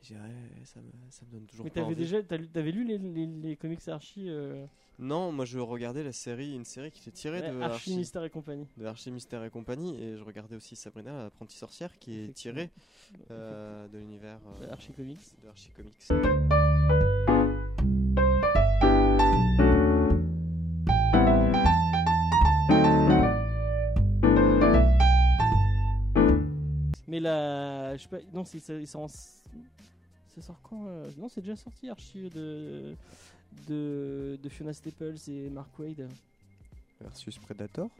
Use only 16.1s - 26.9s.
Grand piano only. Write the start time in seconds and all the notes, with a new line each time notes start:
Already playing: B3 D4 E4 A4 B4
16.24 C5
16.51 D5
16.89 B4
17.27 B3 D4 F4 G#4
18.17 C5
18.43 D5
18.55 E5
18.81 B3 D4 E4 G4 G5
19.19 A5
19.58 A3 C#4 D4 F#4
20.89 G5
21.13 G3 B3 C4 E4 F#5
21.27 E5
21.54 G5
21.66 A5
21.93 G5
22.06 A5
22.32 A#5
22.45 A5
22.69 F#3 A3 C4 D#4 G5
22.84 A5
23.07 F#3 A3 C4 D#4 F#5
23.23 D5
24.23 E3 A3 B3 D4
24.36 C5
24.61 E3 A3 B3 E4 D5
24.74 E5
25.00 G5
25.40 A5
26.15 E3 A3 B3 D4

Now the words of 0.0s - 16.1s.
J'ai ouais, ça me, ça me donne toujours Mais pas t'avais envie. déjà, t'as lu- t'avais lu les, les, les comics Archie, euh, Non, moi je regardais la série, une série qui était tirée ouais, de Archie Archie, Mystère et compagnie. de Archie Mystère et compagnie et je regardais aussi Sabrina, l'apprentie sorcière, qui est tirée euh, de l'univers euh, De Archie Comics. de Archie Comics.